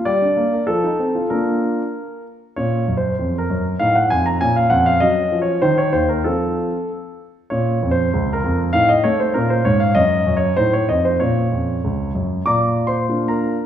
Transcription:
<<
  \new Staff \with { instrumentName = "Grand piano" } { \time 2/4 \key bes \major \tempo 4 = 96 << { d''4 a'4 | bes'4. r8 | \key bes \minor \tuplet 3/2 { des''4 c''8~ c''8 bes'4 } | f''16 ges''16 aes''16 bes''16 aes''16 f''16 ges''16 f''16 |
\tuplet 3/2 { ees''4 des''8 } c''16 des''16 c''16 bes'16 | a'4 r4 | \tuplet 3/2 { des''4 c''8~ c''8 bes'4 } | f''16 ees''16 des''16 c''16 bes'16 c''16 des''16 f''16 |
\tuplet 3/2 { ees''4 des''8 } c''16 des''16 ees''16 c''16 | des''4. r8 | \key bes \major \tuplet 3/2 { <d'' bes'' d'''>4 <c'' c'''>8~ <c'' c'''>8 <bes' bes''>4 } | } \\ { r2 | r2 | des'2 | ees'4 des'4 |
des'4 ees'4 | r2 | des'2 | ees'4 des'4 |
des'4 ees'4 | des'2 | r2 | } >> }
  \new Staff \with { instrumentName = "Grand piano" } { \clef bass \time 2/4 \key bes \major g16 d'16 bes16 bes'16 f16 ees'16 c'16 f'16 | <bes d' f'>4 r4 | \key bes \minor bes,8 ges,8 f,8 ges,8 | a,8 f,8 bes,8 f,8 |
ges8 f8 ees8 ees,8 | <f c' f'>4 r4 | bes,8 f,8 des,8 f,8 | a,8 a8 bes,8 aes,8 |
ges,8 ges,8 a,8 f,8 | bes,8 f,8 des,8 ges,8 | \key bes \major bes,4 <bes d' f'>4 | }
>>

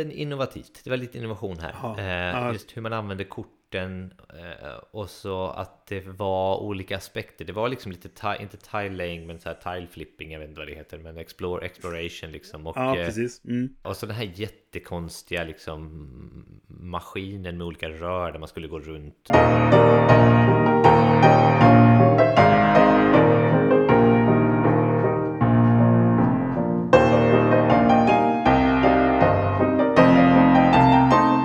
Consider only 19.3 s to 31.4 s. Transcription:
<<
  \new Staff \with { instrumentName = "Grand piano" } { \time 2/4 \key ees \major \tempo 4 = 79 <bes' ees''>8 <bes' d''>8 <bes' ees''>8. <g' bes'>16 | <g'' bes''>8 <ees'' g''>8 <des'' f''>8. <c'' fes''>16 | <d'' f''>8 <c'' ees''>8 <bes' d''>8. <aes' c''>16 | <g' bes'>2~ |
<g' bes'>4 r4 | <g' c''>16 <bes' d''>8 <c'' ees''>16 <d'' f''>16 <ees'' g''>16 <f'' aes''>8 | <ees'' g''>8 <d'' f''>8 <c'' ees''>8. <bes' d''>16 | <c'' ees''>16 <d'' f''>8 <ees'' g''>16 <f'' a''>16 <g'' bes''>16 <a'' c'''>8 | }
  \new Staff \with { instrumentName = "Grand piano" } { \clef bass \time 2/4 \key ees \major <ees,, ees,>8 <ees g bes>8 <bes,, bes,>8 <ees g bes>8 | <ees,, ees,>8 <ees g des'>8 <bes,, bes,>8 <ees g des'>8 | <aes,, aes,>8 <ees aes c'>8 <ees,, ees,>8 <ees aes c'>8 | <bes,, bes,>8 <ees g ees'>8 <ees,, ees,>8 <ees g ees'>8 |
<bes,, bes,>8 <f bes d'>8 <f,, f,>8 <f bes d'>8 | <ees,, ees,>8 <g bes ees'>8 <bes,, bes,>8 <g bes ees'>8 | <c, c>8 <g c' ees'>8 <g,, g,>8 <g c' ees'>8 | <f,, f,>8 <a c' ees'>8 <c, c>8 <a c' ees'>8 | }
>>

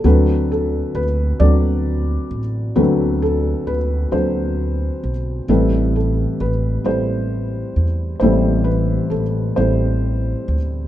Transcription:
<<
  \new Staff \with { instrumentName = "Felt piano" } { \time 6/8 \key d \mixolydian \tempo 4. = 44 << { b'8 a'8 b'8 d''4. | b'8 a'8 b'8 c''4 r8 | b'8 a'8 b'8 c''4. | c''8 b'8 a'8 c''4 r8 | } \\ { <fis c' d' a'>4 r8 <fis c' d' a'>4 r8 | <fis c' d' a'>4 r8 <fis c' d' a'>4 r8 | <g c' e' a'>4 r8 <g c' e' a'>4 r8 | <g c' e' a'>4 r8 <g c' e' a'>4 r8 | } >> }
  \new Staff \with { instrumentName = "Felt piano" } { \clef bass \time 6/8 \key d \mixolydian <d, d>2. | <d, d>2. | <a,, a,>2. | <a,, a,>2. | }
  \new Staff \with { instrumentName = "Upright bass" } { \clef bass \time 6/8 \key d \mixolydian d,4 d,8 d,4 a,,8 | d,4 d,8 d,4 b,,8 | a,,4 a,,8 a,,4 e,8 | a,,4 a,,8 a,,4 d,8 | }
>>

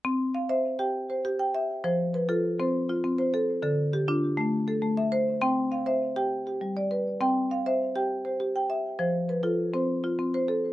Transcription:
\new Staff \with { instrumentName = "Marimba" } { \time 12/8 \key c \major \tempo 4. = 134 << { r4 f''8 e''4 g''4 c''4 g''4. | c''4 b'8 a'4 c''4 f'4 c''4. | a'4 g'8 f'4. r8 a'4 e''4. | g''4 f''8 e''4 g''4 g'4 d''4. |
g''4 f''8 e''4 g''4 c''4 g''4. | c''4 b'8 a'4 c''4 f'4 c''4. | } \\ { c'4 r8 c''4 g'4 r8 g'4 e''4 | f4 r8 f'4 c'4 r8 c'4 a'4 | d4 r8 d'4 a8 r4 a4 c''4 | c'4 r8 c''4 g'8 r4 g4 b'4 |
c'4 r8 c''4 g'4 r8 g'4 e''4 | f4 r8 f'4 c'4 r8 c'4 a'4 | } >> }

